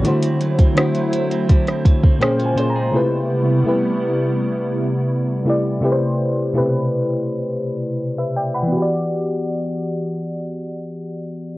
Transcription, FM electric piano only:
\new Staff \with { instrumentName = "FM electric piano" } { \time 4/4 \key e \minor \tempo 4 = 83 << { r2. \tuplet 3/2 { g''8 gis''8 ais''8 } | r1 | r2. r16 <b' e''>16 <d'' g''>16 <fis'' b''>16~ | <fis'' b''>16 r2. r8. | } \\ { <d a e' fis' c''>4 <d a e' fis' c''>4. r8 <ais, ais cis' gis' bis'>8 <ais, ais cis' gis' bis'>8 | <c a e' g' b'>4 <c a e' g' b'>4. r4 <c a e' g' d''>8 | <c a e' g' b' c''>4 <b, c a e' g' b'>4. r4. | <e b fis' g' d''>1 | } >> }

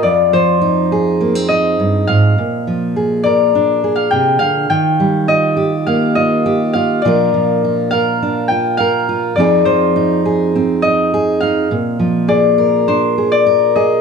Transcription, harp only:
\new Staff \with { instrumentName = "Harp" } { \time 4/4 \key bes \mixolydian \tempo 4 = 103 d''8 c''2 ees''4 f''8~ | f''4. d''4~ d''16 f''16 g''8 f''8 | g''4 ees''4 f''8 ees''4 f''8 | d''4. f''4 g''8 f''4 |
d''8 c''2 ees''4 f''8~ | f''4 d''4 c''8. d''8. ees''8 | }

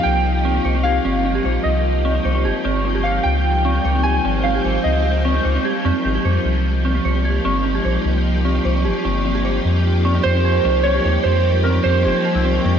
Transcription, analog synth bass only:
\new Staff \with { instrumentName = "Analog synth bass" } { \clef bass \time 4/4 \key c \phrygian \tempo 4 = 150 c,4~ c,16 r16 c,8. r16 g,,8. r16 bes,,16 r16 | c,4~ c,16 r16 c,8 g,,16 r16 g,,4~ g,,16 r16 | des,4~ des,16 r16 des,8. r16 aes,,8. r16 aes,,16 r16 | des,4~ des,16 r16 des,16 r8. f,16 r16 aes,,16 r16 f,16 r16 |
c,4~ c,16 r16 c,8. r16 g,,8. r16 bes,,16 r16 | c,4~ c,16 r16 c,8 g,,16 r16 g,,4~ g,,16 r16 | f,4~ f,16 r16 f,8. r16 c,8. r16 ees,16 r16 | f,4~ f,16 r16 f,8 f,,16 r8 c,8 r16 f,16 r16 | }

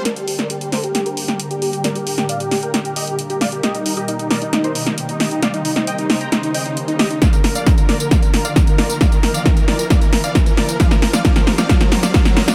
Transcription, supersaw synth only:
\new Staff \with { instrumentName = "Supersaw synth" } { \time 4/4 \key g \minor \tempo 4 = 134 <bes' d''>16 g'16 g'16 <bes' d''>16 g'16 g'16 <a' c''>16 g'16 g'16 <g' bes'>16 g'16 g'16 r16 g'16 g'16 g'16 | <bes' d''>16 g'16 g'16 g'16 <d'' f''>16 g'16 g'16 <bes' g''>16 g'16 g'16 <g' ees''>16 g'16 r16 g'16 <d'' f''>16 g'16 | <g' ees''>16 ees'16 ees'16 <g' ees''>16 ees'16 ees'16 <bes' d''>16 ees'16 ees'16 <ees' c''>16 ees'16 ees'16 r16 ees'16 ees'16 ees'16 | <d'' f''>16 ees'16 ees'16 ees'16 <ees'' g''>16 ees'16 ees'16 <g'' bes''>16 ees'16 ees'16 <ees'' g''>16 ees'16 r16 ees'16 <g' ees''>16 ees'16 |
<d'' f''>16 bes'16 bes'16 <d'' f''>16 bes'16 bes'16 <bes' d''>16 bes'16 <d'' f''>16 bes'16 bes'16 <d'' f''>16 bes'16 bes'16 <bes' d''>16 bes'16 | <d'' f''>16 bes'16 bes'16 <d'' f''>16 bes'16 bes'16 <bes' d''>16 bes'16 <d'' f''>16 bes'16 bes'16 <d'' f''>16 bes'16 bes'16 <bes' d''>16 bes'16 | <d'' f''>16 bes'16 bes'16 <d'' f''>16 <d'' f''>16 bes'16 bes'16 <d'' f''>16 <d'' f''>16 bes'16 bes'16 <d'' f''>16 <d'' f''>16 bes'16 bes'16 <d'' f''>16 | }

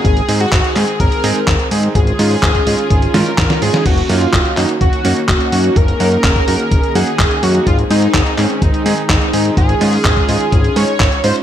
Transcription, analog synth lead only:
\new Staff \with { instrumentName = "Analog synth lead" } { \time 4/4 \key ges \lydian \tempo 4 = 126 aes'8. ges'8. aes'8 bes'4. r8 | aes'2~ aes'8 bes'4 aes'8 | ges'8 f'4 ees'8 ges'4 ges'4 | bes'2~ bes'8 aes'4 ges'8 |
f'8 ees'4 des'8 ees'4 ees'4 | aes'2~ aes'8 des''4 c''8 | }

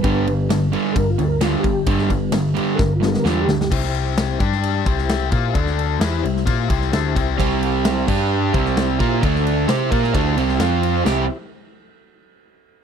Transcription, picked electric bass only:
\new Staff \with { instrumentName = "Picked electric bass" } { \clef bass \time 4/4 \key g \mixolydian \tempo 4 = 131 g,,2 g,,8 d,4 g,,8 | g,,2 g,,4 e,8 d,8 | \key c \mixolydian c,4. g,4 c,4 bes,8 | d,4 e,8 c,8 bes,8 c,8 d,8 c,8 |
c,4. g,4 c,4 bes,8 | d,4 c8 bes,8 d,8 c,8 f,4 | c,8 r2. r8 | }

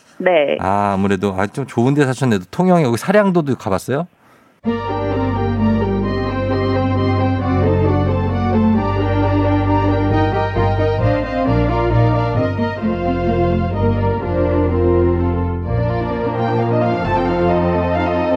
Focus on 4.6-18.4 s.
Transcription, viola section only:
\new Staff \with { instrumentName = "Viola section" } { \time 3/4 \key g \minor \tempo 4 = 132 << { bes'8 g'8 bes'8 g'8 bes'8 g'8 | g'8 c''8 g'8 c''8 g'8 c''8 | fis'8 a'8 fis'8 a'8 fis'8 a'8 | g'8 bes'8 g'8 bes'8 g'8 bes'8 |
\key bes \major bes'8 bes'8 bes'8 bes'8 c''8 c''8 | bes'8 bes'8 bes'8 bes'8 bes'8 bes'8 | f'2 bes'4 | f'4 f'4 f'8 r8 |
f2.~ | f2. | } \\ { r2. | r2. | r2. | r2. |
r2. | r2. | r2. | r2. |
bes2. | c'2. | } >> }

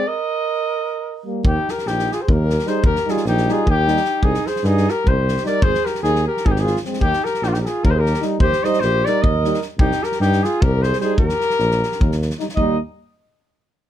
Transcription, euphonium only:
\new Staff \with { instrumentName = "Euphonium" } { \clef bass \time 7/8 \key ees \major \tempo 4 = 151 r2. g8~ | g8 r2 r8 g8~ | g8 g4 g4 g4 | r2. g8~ |
g8 r2 r8 aes8~ | aes8 r2 r8 g8~ | g8 g4 g4 g4 | r2. g8~ |
g8 r2 r8 g8 | g8 r2. | }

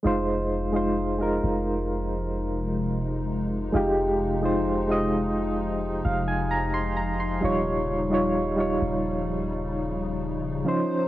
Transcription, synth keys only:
\new Staff \with { instrumentName = "Synth keys" } { \time 4/4 \key f \minor \tempo 4 = 65 << { r1 | r2 r8 f''16 aes''16 bes''16 c'''16 bes''16 c'''16~ | c'''16 r2. r8. | } \\ { <aes ees' f' c''>8 r16 <aes ees' f' c''>8 <aes ees' f' bes'>4. r4 r16 | <aes ees' f' g'>8 r16 <aes ees' f' c''>8 <aes ees' f' ees''>4. r4 r16 | <g ees' f' des''>8 r16 <g ees' f' des''>8 <g ees' f' des''>4. r8. <f des' ees' c''>8 | } >> }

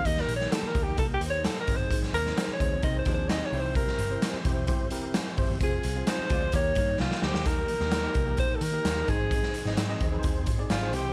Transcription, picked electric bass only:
\new Staff \with { instrumentName = "Picked electric bass" } { \clef bass \time 4/4 \key ees \major \tempo 4 = 130 ees,8 bes,,8 r8 d,8 c,8 ees,8. r16 aes,,16 g,,16 | aes,,8 ees,8 r8 d,8 c,8 ees,4 c,8~ | c,8 g,,8 r8 e,,8 g,,8 e,,8. r16 g,,16 g,,16 | f,,8 c,8 r8 d,8 ees,8 g,8 c,16 r16 d,16 ees,16 |
ees,8 r16 ees,8. c,8 bes,,8 ees8 ees,8 aes,,8~ | aes,,8 r16 aes,,16 aes,8 ees,8 ees,8 aes,8 aes,,8 c,8 | }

